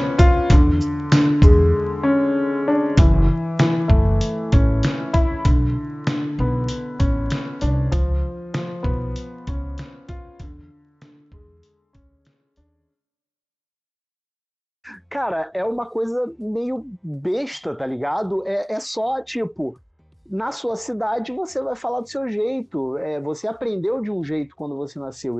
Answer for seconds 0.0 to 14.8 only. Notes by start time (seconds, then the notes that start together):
Already playing: F3 B3 C#4
0.18 F4, kick, closed hi-hat, shaker
0.50 E2 D3, kick, closed hi-hat
0.81 shaker
1.12 D3, snare, closed hi-hat, tambourine
1.42 E2 G#3, kick, shaker
2.03 C#4
2.68 D4
2.97 F#1 E3, kick, closed hi-hat
3.59 E3, snare, closed hi-hat
3.88 F#1 A3, kick
4.21 closed hi-hat
4.52 A1 C#4, kick, closed hi-hat
4.83 snare, closed hi-hat
5.13 E4, kick, closed hi-hat
5.45 B1 D3, kick, closed hi-hat
6.07 D3, snare, closed hi-hat
6.39 B1 B3
6.68 closed hi-hat
6.99 A1 C#4, kick, closed hi-hat
7.30 snare, closed hi-hat
7.61 C2 D4, closed hi-hat
7.92 C#2 F3, kick, closed hi-hat
8.54 F3, snare, closed hi-hat
8.83 B1 B3, kick
9.16 closed hi-hat
9.47 C#2 C#4, kick, closed hi-hat
9.78 snare, closed hi-hat
10.08 F4, kick, closed hi-hat
10.39 E2 D3, kick, closed hi-hat
11.02 D3, snare, closed hi-hat
11.32 E2 G#3, kick
11.63 closed hi-hat
11.93 D2 C#4, kick, closed hi-hat
12.25 snare, closed hi-hat
12.56 D#2 D4, closed hi-hat